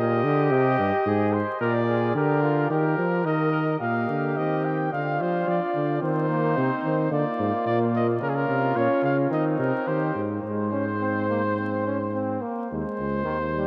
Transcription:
Already playing: A#2 G4
0.00 D#5
0.24 D3
0.51 C3 D#5
0.79 G2
1.06 G#2 G#4
1.33 C5
1.61 A#2 A#4 D5
1.89 G#4
2.15 D3 G4 A#4
2.43 F4
2.70 D#3 G4 A#4
2.98 F3
3.25 D#3 A#4 D#5
3.51 A#4
3.79 A#2 A#3 G4 F5
4.09 D3
4.37 D#3 C4 D#5
4.65 G5
4.91 D3 D4 F4 F5
5.21 F3 C5
5.48 F3 D5
5.75 D3
6.02 D#3 C4 D#4 C5
6.29 A#3
6.56 C3 C4
6.85 D#3
7.11 D3 A#3 F4 D5
7.39 G#2
7.66 A#2 D5
7.95 D#5
8.21 C#3 C#4 F4 A#4
8.29 G#4
8.36 A#4
8.48 C3
8.76 A#2 C#4 C#5
9.03 C#3 F5
9.30 D#3 C4 D#4 D#5
9.59 C3 A#4
9.87 D#3 G4 C5
10.15 G#2
10.42 G#2 G#3 C5
10.72 C#4
11.01 C4
11.29 A#3
11.57 C4
11.86 C#4
12.13 C4
12.42 A#3
12.71 D#2 G#3 C5
12.99 C#2
13.25 D#2 D#3
13.53 G3

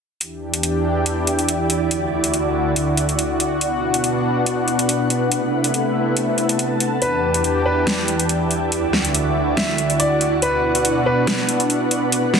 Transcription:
0.21 E2 E3 D4 E4 G4, closed hi-hat
0.43 G5
0.54 closed hi-hat
0.63 D5, closed hi-hat
1.06 closed hi-hat
1.27 closed hi-hat
1.39 closed hi-hat
1.49 closed hi-hat
1.70 closed hi-hat
1.91 D2 D3 E4 F#4, closed hi-hat
2.24 closed hi-hat
2.34 closed hi-hat
2.68 F#5
2.76 closed hi-hat
2.97 closed hi-hat
3.09 closed hi-hat
3.19 closed hi-hat
3.40 closed hi-hat
3.61 B2 B3 D4, closed hi-hat
3.94 closed hi-hat
3.98 B4
4.04 closed hi-hat
4.46 closed hi-hat
4.68 closed hi-hat
4.79 closed hi-hat
4.89 closed hi-hat
5.10 closed hi-hat
5.32 C3 A3 E4, closed hi-hat
5.64 closed hi-hat
5.74 closed hi-hat
6.09 A5
6.17 closed hi-hat
6.38 closed hi-hat
6.49 closed hi-hat
6.59 closed hi-hat
6.80 closed hi-hat
7.02 E2 E3 D4 E4 G4 B4, closed hi-hat
7.34 closed hi-hat
7.44 closed hi-hat
7.66 B4 D5
7.79 G5
7.87 snare, closed hi-hat
8.08 closed hi-hat
8.20 closed hi-hat
8.29 closed hi-hat
8.51 closed hi-hat
8.72 D2 D3 E4 F#4, closed hi-hat
8.93 snare
9.05 closed hi-hat
9.12 F#5, closed hi-hat
9.57 E5, snare, closed hi-hat
9.78 closed hi-hat
9.90 closed hi-hat
10.00 D5, closed hi-hat
10.21 closed hi-hat
10.42 B2 B3 D4 B4, closed hi-hat
10.75 closed hi-hat
10.85 closed hi-hat
11.06 B4
11.19 B4
11.27 snare, closed hi-hat
11.49 closed hi-hat
11.60 closed hi-hat
11.70 closed hi-hat
11.91 closed hi-hat
12.12 C3 A3 E4, closed hi-hat
12.34 snare

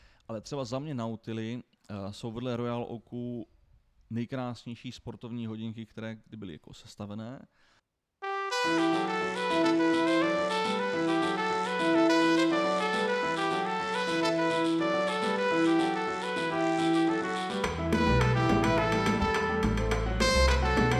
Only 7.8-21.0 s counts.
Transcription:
8.23 G4
8.50 B4, long guiro
8.64 E3 E4 E5
8.78 G4, short guiro
8.93 F#3 F#4 A4, short guiro
9.07 A4, long guiro
9.21 F#3 F#4 A4
9.36 B4, short guiro
9.50 E3 E4 E5, short guiro
9.64 E3 E4 A4 E5, long guiro
9.79 B4
9.93 E3 E4 E5, short guiro
10.07 C5, short guiro
10.22 F#3 F#4 A4 D5, long guiro
10.36 F#3 F#4 A4
10.50 A4, short guiro
10.64 G3 G4 B4, short guiro
10.79 B4, long guiro
10.93 E3 E4 E5
11.08 G4, short guiro
11.22 F#3 F#4 A4, short guiro
11.36 A4, long guiro
11.50 F#3 F#4 A4
11.65 B4, short guiro
11.79 E3 E4 E5, short guiro
11.93 E3 E4 A4 E5, long guiro
12.09 B4
12.22 E3 E4 E5, short guiro
12.36 C5, short guiro
12.50 F#3 F#4 A4 D5, long guiro
12.64 F#3 F#4 A4
12.79 A4, short guiro
12.93 G3 G4 B4, short guiro
13.08 B4, long guiro
13.23 E3 E4 E5
13.36 G4, short guiro
13.51 F#3 F#4 A4, short guiro
13.65 A4, long guiro
13.80 F#3 F#4 A4
13.93 B4, short guiro
14.07 E3 E4 E5, short guiro
14.22 E3 E4 A4 E5, long guiro
14.38 B4
14.50 E3 E4 E5, short guiro
14.64 short guiro
14.79 F#3 F#4 A4 D5, long guiro
14.93 F#3 F#4 A4
15.07 A4, short guiro
15.22 G3 G4 B4, short guiro
15.36 B4, long guiro
15.51 E3 E4 E5
15.65 G4, short guiro
15.79 F#3 F#4 A4, short guiro
15.93 A4, long guiro
16.07 F#3 F#4 A4
16.22 B4, short guiro
16.36 E3 E4 E5, short guiro
16.50 E3 E4 G4 E5, long guiro
16.78 E3 E4 E5, short guiro
16.93 G4, short guiro
17.07 F#3 F#4 A4, long guiro
17.21 F#3 F#4 A4
17.36 short guiro
17.50 G3 G4 B4, short guiro
17.64 E2, high bongo, high conga, high timbale
17.78 E3 E4 E5, high conga
17.93 B4, high bongo, high conga, high timbale
18.06 B1 G3 G4 B4, high bongo, high conga
18.20 A4, high bongo, high conga, high timbale
18.35 E3 E4 G4 E5, high bongo, high conga
18.49 A1, high bongo, low bongo, high conga, high timbale, low timbale
18.64 E3 E4 B4 E5, high bongo, high timbale
18.78 E3 E4 A4 E5, high bongo, high conga
18.92 G3 G4 A4, high conga, high timbale
19.06 high bongo, high conga, high timbale
19.20 E2 G3 G4 A4, high bongo, high conga
19.34 high bongo, high conga, high timbale
19.49 G3 G4 A4, high bongo, high conga
19.63 A1, high bongo, low bongo, high conga, high timbale
19.77 A3 A4 C5, high bongo, high timbale
19.91 high bongo, high conga, high timbale
20.06 F#3 F#4 F#5, high conga
20.20 C5, high bongo, high conga, high timbale
20.34 C2 A3 A4 C5, high bongo, high conga
20.48 B4, high bongo, high conga, high timbale
20.62 F#3 F#4 A4 F#5, high bongo, high conga
20.77 B1, high bongo, low bongo, high conga, high timbale, low timbale
20.91 F#3 F#4 C5 F#5, high bongo, high conga, high timbale

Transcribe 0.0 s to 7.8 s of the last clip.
Ale třeba za mě Nautily uh, jsou vedle Royal Oaku nejkrásnější sportovní hodinky, které kdy byly jako sestavené.